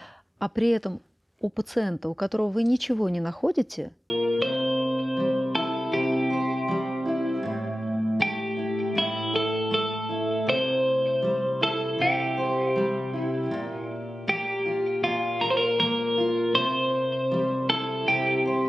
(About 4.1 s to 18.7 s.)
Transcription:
Already playing: steel-string acoustic guitar A#2 A#3 D4 F4 A#4, clean electric guitar A#4
4.41 steel-string acoustic guitar C3, clean electric guitar C5
5.17 steel-string acoustic guitar G3
5.55 steel-string acoustic guitar E4, clean electric guitar A4
5.92 steel-string acoustic guitar C3, clean electric guitar G4
6.30 steel-string acoustic guitar C5
6.68 steel-string acoustic guitar G3
7.05 steel-string acoustic guitar E4
7.43 steel-string acoustic guitar A2
8.20 steel-string acoustic guitar A3, clean electric guitar G4
8.57 steel-string acoustic guitar E4
8.95 steel-string acoustic guitar A2, clean electric guitar E4
9.33 steel-string acoustic guitar A4, clean electric guitar A4
9.71 steel-string acoustic guitar A3, clean electric guitar A4
10.09 steel-string acoustic guitar E4
10.47 steel-string acoustic guitar C3, clean electric guitar C5
11.22 steel-string acoustic guitar G3
11.61 steel-string acoustic guitar E4, clean electric guitar A4
11.99 steel-string acoustic guitar C3, clean electric guitar G4
12.37 steel-string acoustic guitar C5
12.76 steel-string acoustic guitar G3
13.13 steel-string acoustic guitar E4
13.51 steel-string acoustic guitar A#2
14.28 steel-string acoustic guitar A#3, clean electric guitar G4
14.66 steel-string acoustic guitar F4
15.04 steel-string acoustic guitar A#2, clean electric guitar F4
15.41 clean electric guitar A#4, steel-string acoustic guitar A#4
15.50 clean electric guitar C5
15.57 clean electric guitar A#4
15.80 steel-string acoustic guitar A#3, clean electric guitar A#4
16.17 steel-string acoustic guitar F4
16.55 steel-string acoustic guitar C3, clean electric guitar C5
17.31 steel-string acoustic guitar G3
17.70 steel-string acoustic guitar E4, clean electric guitar A4
18.08 steel-string acoustic guitar C3, clean electric guitar G4
18.46 steel-string acoustic guitar C5

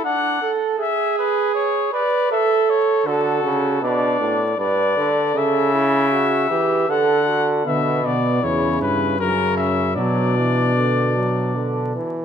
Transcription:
0.04 flugelhorn D4, trumpet F#5
0.42 flugelhorn A4
0.79 flugelhorn G#4, trumpet E5
1.19 trumpet B4
1.55 trumpet C#5
1.93 flugelhorn B4, trumpet D5
2.31 flugelhorn A4, trumpet E5
2.70 trumpet C#5
3.06 trombone D3, flugelhorn F#4, trumpet A4
3.43 trombone C#3
3.82 trombone B2, flugelhorn D4, trumpet D5
4.20 trombone A2
4.58 trombone G2, flugelhorn B4, trumpet D5
4.97 trombone D3
5.35 trombone C#3, flugelhorn A4, trumpet E5
5.74 flugelhorn E4
6.11 flugelhorn F#4
6.50 trombone E3, flugelhorn G4
6.89 trombone D3, flugelhorn A4, trumpet F#5
7.26 flugelhorn F#4
7.65 trombone B2, bass trombone D3, flugelhorn B3, trumpet E5
8.04 bass trombone B2, trumpet D5
8.42 bass trombone E2, trombone C#3, flugelhorn E4, trumpet C#5
8.81 bass trombone G2, trumpet B4
9.19 bass trombone F#2, trombone C#3, flugelhorn C#4, trumpet A#4
9.57 trumpet E5
9.96 bass trombone B2, trombone F#3, flugelhorn D4, trumpet D5
10.37 trombone E3
10.76 trombone D3
11.16 trombone F#3
11.55 trombone D3
11.96 trombone E3

